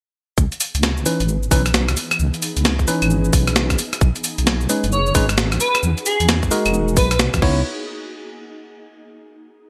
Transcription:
0.38 C#2 E3 B3 D#4 G#4, kick, shaker
0.52 closed hi-hat, shaker
0.60 open hi-hat, shaker
0.75 C#2, closed hi-hat, shaker
0.83 snare, shaker
0.98 shaker
1.06 E3 C#4 D#4 B4, open hi-hat, shaker
1.20 G#1, closed hi-hat, shaker
1.29 shaker
1.43 shaker
1.51 B1 E3 C#4 D#4 B4, kick, open hi-hat, shaker
1.66 cross-stick, closed hi-hat, shaker
1.74 snare, shaker
1.89 C#2, cross-stick, closed hi-hat, shaker
1.97 open hi-hat, shaker
2.11 cross-stick, closed hi-hat, claves, shaker
2.20 C#2, shaker
2.34 closed hi-hat, shaker
2.42 open hi-hat, shaker
2.57 C#2, closed hi-hat, shaker
2.65 snare, shaker
2.79 kick, shaker
2.88 E3 C#4 D#4 B4, open hi-hat, shaker
3.02 G#1, closed hi-hat, claves, shaker
3.10 shaker
3.25 shaker
3.33 B1, kick, open hi-hat, shaker
3.47 cross-stick, closed hi-hat, shaker
3.56 snare, shaker
3.70 C#2, kick, cross-stick, closed hi-hat, shaker
3.79 C#4 F#4, open hi-hat, shaker
3.93 cross-stick, closed hi-hat, shaker
4.01 B1, kick, shaker
4.16 closed hi-hat, shaker
4.24 open hi-hat, shaker
4.38 B1, closed hi-hat, shaker
4.47 snare, shaker
4.61 shaker
4.69 G#3 C#4 D#4 B4, open hi-hat, shaker
4.84 F#1, closed hi-hat, shaker
4.92 C#5, shaker
5.07 C#5, shaker
5.15 G#1 G#3 C#4 D#4 B4, kick, open hi-hat, shaker
5.29 cross-stick, closed hi-hat, shaker
5.38 snare, shaker
5.52 B1, cross-stick, closed hi-hat, shaker
5.60 B4, open hi-hat, shaker
5.75 cross-stick, closed hi-hat, claves, shaker
5.83 E2 A#3 D#4, shaker
5.98 closed hi-hat, shaker
6.06 G#4, open hi-hat, shaker
6.20 E2, closed hi-hat, shaker
6.29 snare, shaker
6.43 kick, shaker
6.51 G#3 D#4 F#4 A#4, open hi-hat, shaker
6.66 E1, closed hi-hat, claves, shaker
6.74 shaker
6.88 shaker
6.97 B1 B4, kick, open hi-hat, shaker
7.11 B4, cross-stick, closed hi-hat, shaker
7.19 snare, shaker
7.34 E2, kick, cross-stick, closed hi-hat, shaker
7.42 C#2 B3 D#4 E4 C#5, kick, crash

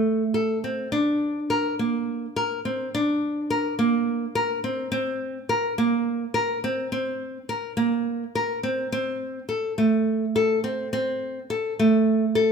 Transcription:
Already playing: A3
0.34 A4
0.64 C4
0.92 D4
1.50 A#4
1.79 A#3
2.36 A#4
2.65 C4
2.95 D4
3.50 A#4
3.79 A#3
4.35 A#4
4.64 C4
4.92 C4
5.49 A#4
5.78 A#3
6.34 A#4
6.64 C4
6.92 C4
7.49 A#4
7.77 A#3
8.35 A#4
8.63 C4
8.92 C4
9.49 A4
9.78 A3
10.36 A4
10.64 C4
10.93 C4
11.50 A4
11.79 A3
12.35 A4

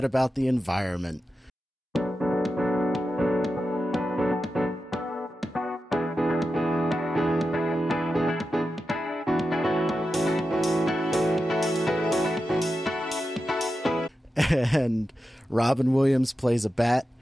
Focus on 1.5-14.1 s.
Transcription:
1.95 F#3 B3 D4 A4, kick
2.20 F#3 B3 D4 A4
2.33 B3 D4 A4
2.45 kick
2.57 F#3 B3 D4 A4, muted clean electric guitar stroke
2.94 B3 D4 A4, kick
3.18 F#3 B3 D4 A4
3.44 kick
3.57 B3 D4 A4
3.93 F#3 B3 D4 A4 B4, kick
4.18 F#3 B3 D4 A4
4.31 B3 D4 A4
4.44 kick
4.55 F#3 B3 D4 A4, muted clean electric guitar stroke
4.92 B3 D4 A4, kick
5.43 kick
5.55 B3 D4 F#4
5.91 E3 B3 D4 E4 G#4, kick
6.17 E3 B3 D4 G#4
6.29 D4 E4 G#4
6.42 kick
6.54 E3 B3 D4 G#4, muted clean electric guitar stroke
6.91 D4 E4 F#4, kick
7.15 E3 B3 D4 G#4
7.41 kick
7.53 D4 E4 G#4
7.90 E3 B3 D4 E4 G#4 B4, kick
8.15 E3 B3 D4 G#4
8.28 D4 E4 G#4
8.40 kick
8.53 E3 B3 D4 G#4, muted clean electric guitar stroke
8.78 kick
8.89 D4 E4 G#4, kick
9.27 E3 B3 D4 F#4
9.39 kick
9.52 D4 E4 G#4
9.63 E3 A3 C#4 E4 F#4 A4
9.89 E3 A3 C#4 F#4 A4 E5, kick
10.13 E3 A3 C#4 F#4, open hi-hat
10.26 E4 F#4 A4
10.39 kick
10.51 E3 A3 C#4 F#4, muted clean electric guitar stroke
10.63 open hi-hat
10.87 E4 F#4 A4, kick
11.12 E3 A3 C#4 F#4, open hi-hat
11.38 kick
11.50 E4 F#4 A4
11.63 open hi-hat
11.76 open hi-hat
11.87 E3 A3 C#4 E4 F#4 G#4 B4, kick
12.11 E3 A3 C#4 F#4, open hi-hat
12.25 E4 F#4 A4
12.37 kick
12.49 E3 A3 C#4 F#4, muted clean electric guitar stroke
12.62 open hi-hat
12.86 E4 F#4 A4, kick
13.12 open hi-hat
13.36 kick
13.49 E4 F#4 A4
13.61 open hi-hat
13.85 E3 B3 C#4 E4 G#4 B4, kick

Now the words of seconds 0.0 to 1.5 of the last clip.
about the environment